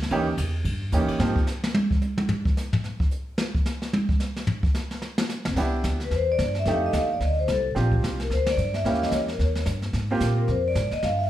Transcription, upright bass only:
0.10 D#2
0.37 E2
0.65 G2
0.92 D#2
1.09 muted upright bass stroke
1.19 G#2
5.47 F1
5.56 C2
5.84 D2
6.11 E2
6.38 G2
6.66 F2
6.93 D#2
7.20 D2
7.48 C2
7.75 A#1
8.03 C2
8.30 D2
8.57 G2
8.84 D#2
9.11 E2
9.39 D#2
9.66 G2
9.93 G#2
10.20 A#2
10.48 F2
10.75 G#2
10.91 muted upright bass stroke
11.03 G2

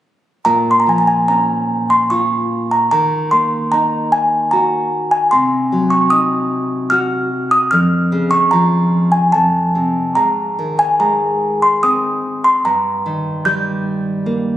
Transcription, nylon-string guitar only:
0.46 A#2
0.87 F3
1.29 C#4
2.11 F4
2.92 D#3
3.32 A#3
3.73 D#4
4.53 F#4
5.32 C3
5.72 F#3
6.12 D#4
6.92 F#4
7.72 F2
8.12 C#3
8.53 F3
9.34 F2
9.75 C3
10.16 G#2
10.59 D#3
11.00 G#3
11.83 C4
12.65 G2
13.06 D#3
13.46 G3
14.26 A#3

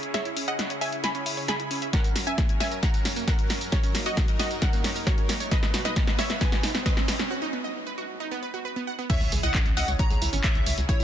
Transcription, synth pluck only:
0.14 C#5 E5
0.48 D#5 F#5
0.81 E5 G#5
1.04 G#5 B5
1.49 G#5 B5
1.93 A#4 F#5
2.27 E5 G#5
2.60 E5 G#5
2.83 F#5 A#5
3.28 A#4 F#5
3.72 A#4 C#5
4.06 F#4 D#5
4.40 F#4 D#5
4.62 A#4 F#5
5.07 A#4 C#5
5.52 B4 D#5
5.85 B4 D#5
6.19 C#5 E5
6.41 B4 G#5
6.86 B4 D#5
9.10 C#5 E5
9.43 D#5 F#5
9.77 D#5 F#5
9.99 C#5 A#5
10.44 C#5 E5
10.89 E4 C#5

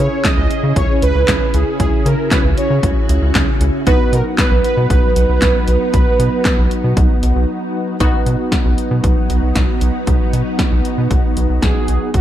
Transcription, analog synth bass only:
0.37 C#2
0.63 C#3
0.76 C#2
1.02 C#2
1.15 C#2
1.28 C#2
1.54 C#2
1.80 C#2
2.06 C#3
2.44 C#2
2.70 C#3
2.83 C#2
3.09 C#2
3.22 C#2
3.35 C#2
3.61 C#2
3.87 B1
4.13 B2
4.51 B1
4.77 B2
4.90 B1
5.16 B1
5.29 B1
5.42 B1
5.68 B1
5.94 B1
6.19 B2
6.58 B1
6.84 B2
6.97 B1
7.23 B1
7.36 B1
8.00 B1
8.26 B2
8.65 B1
8.91 B2
9.04 B1
9.30 B1
9.43 B1
9.56 B1
9.81 B1
10.07 B1
10.33 B2
10.72 B1
10.98 B2
11.11 B1
11.37 B1
11.50 B1
11.63 B1
11.89 B1
12.14 B1

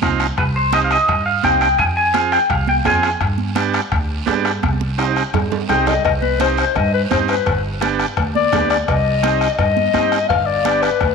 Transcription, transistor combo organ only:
0.02 C4 D#4 F4
0.72 C4 D#4 G4
1.43 C4 D#4 G4
2.14 C4 F4 G#4
2.85 C4 F4 G#4
3.55 B3 D4 G4
4.26 B3 D4 G4
4.98 C4 D#4 G4
5.69 C4 D#4 G4
6.40 C4 D#4 G4
7.10 C4 D#4 G4
7.81 B3 D4 G4
8.52 B3 D4 G4
9.23 C4 D#4 G4
9.94 C4 D#4 G4
10.65 B3 D4 G4

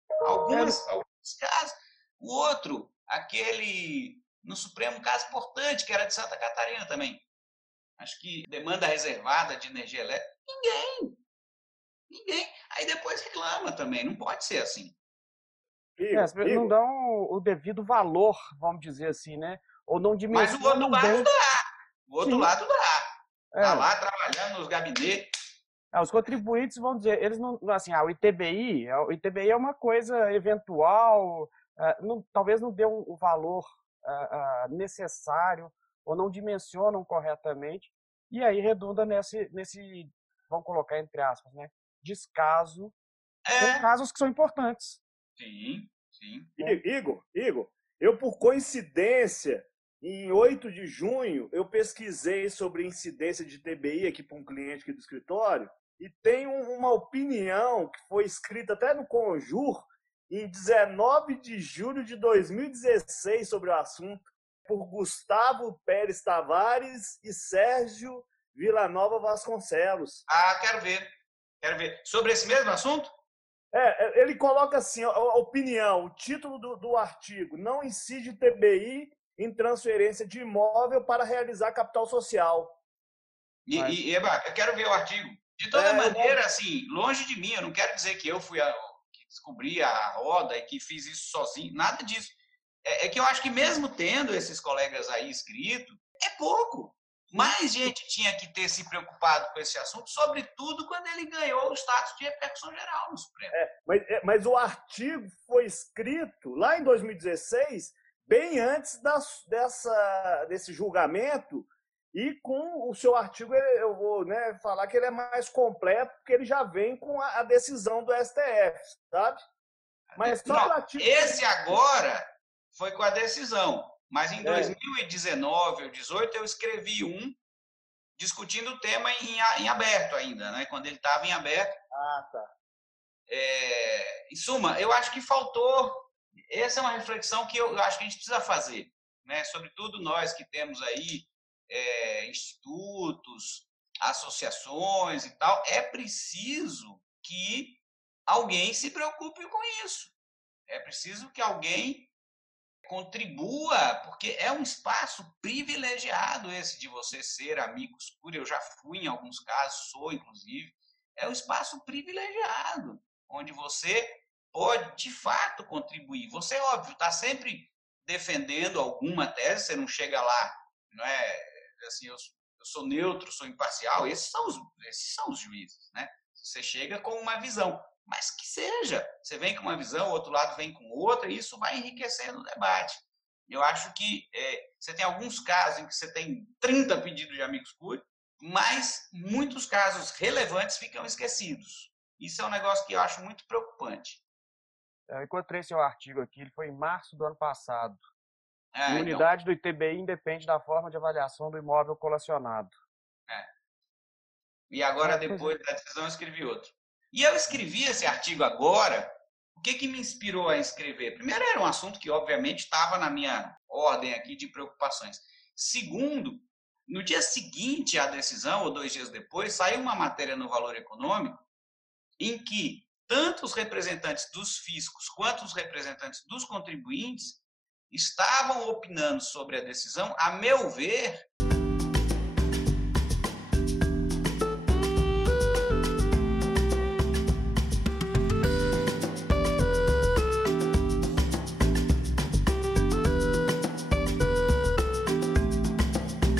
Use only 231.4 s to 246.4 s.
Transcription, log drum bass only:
231.51 G1
231.95 A1
232.38 B1
232.67 G1
233.11 E1
233.53 F#1
233.82 E1
234.26 A1
234.68 B1
234.97 A1
235.41 G1
235.70 E1
235.99 G1
236.13 A1
236.56 B1
236.99 C2
237.28 A1
237.72 G1
238.15 F#1
238.44 E1
239.30 G1
239.59 E1
240.03 E1
240.74 G1
241.61 A1
241.90 B1
242.34 G1
242.76 F#1
243.05 E1
243.91 G1
244.20 E1
244.64 E1
245.36 A1
246.22 B1

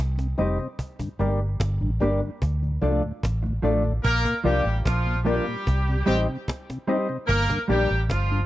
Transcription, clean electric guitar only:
0.39 G3 C4 D#4 G4
1.19 G3 A#3 D4 G4
2.02 G3 A#3 D4 G4
2.22 muted clean electric guitar stroke
2.82 F3 A3 D4 F4
3.43 muted clean electric guitar stroke
3.62 F3 A3 D4 F4
4.44 F3 A#3 D4 F4
5.25 F3 A#3 D4 F4
5.46 muted clean electric guitar stroke
6.06 G3 C4 D#4 G4
6.87 G3 C4 D#4 G4
7.68 G3 A#3 D4 G4

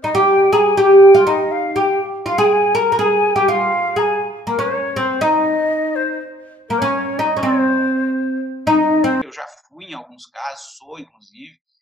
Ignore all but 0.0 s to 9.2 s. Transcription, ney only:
0.03 D#5
0.16 G5
0.53 A#5
0.58 G#5
0.77 G5
1.27 D#5
1.51 F5
1.76 G5
2.27 F5
2.38 G#5
2.44 G5
2.52 G#5
2.75 A#5
2.94 A#5
3.00 G#5
3.35 G5
3.48 F5
3.98 A#5
4.02 G#5
4.48 A#4
4.60 C#5
4.97 C5
5.22 D#5
5.95 C5
6.69 A#4
6.80 C#5
7.19 D#5
7.43 C5
8.67 D#5
9.03 C5

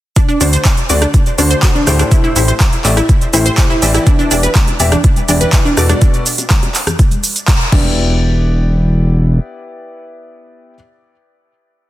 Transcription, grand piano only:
0.41 D3 A3 D4 F#4 C5
0.90 D3 A3 D4 F#4 D5
1.38 D3 A3 D4 F#4 C5
1.87 A2 A3 E4 G4 C5
2.36 A2 A3 E4 G4 C5
2.85 A2 A3 E4 G4 D5
3.33 A2 A3 E4 G4 C5
3.82 E3 B3 E4 G4 D5
4.31 E3 B3 E4 G4 D5
4.80 E3 B3 E4 G4 E5
5.29 E3 B3 E4 G4 D5
5.77 B2 B3 F#4 A4 D5
7.72 B3 E4 G4 D5

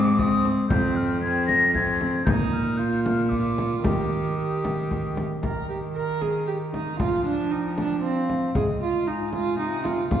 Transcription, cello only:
Already playing: G#2
0.70 F2
2.26 A#2
3.83 D#3
5.43 D#3
6.99 F3
8.55 G#2
9.58 C3
10.11 A#2

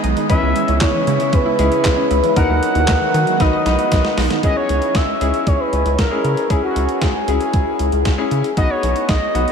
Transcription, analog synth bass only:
0.04 B1
0.30 C#2
0.42 C#2
0.68 C#2
0.81 C#2
1.07 C#3
1.33 C#2
1.59 C#2
1.85 C#2
2.11 C#2
2.36 D#2
2.49 D#2
2.75 D#2
2.88 D#2
3.14 D#3
3.40 B1
3.66 B1
3.92 B1
4.17 B1
4.43 C#2
4.69 C#2
4.95 C#2
5.21 C#2
5.47 C#2
5.73 C#2
5.86 C#2
5.99 C#2
6.24 C#3
6.50 C#2
6.76 C#2
7.02 C#2
7.28 C#2
7.54 C#2
7.80 C#2
7.93 C#2
8.05 C#2
8.31 C#3
8.57 B1
8.83 B1
9.09 B1
9.35 B1

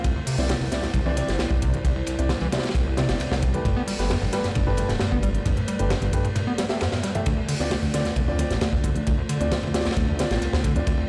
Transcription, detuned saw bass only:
0.04 C2
0.38 C2
0.61 C2
0.94 C2
1.28 G1
1.51 C2
1.85 C2
2.19 C2
2.41 C2
2.75 C2
3.09 G1
3.31 C2
3.65 G1
3.99 G1
4.22 G1
4.56 G1
4.89 D1
5.12 G1
5.46 G1
5.80 G1
6.02 G1
7.27 D2
7.60 D2
7.83 D2
8.16 D2
8.50 A1
8.73 D2
9.07 D2
9.41 D2
9.63 D2
9.97 D2
10.31 A1
10.53 D2
10.87 D2

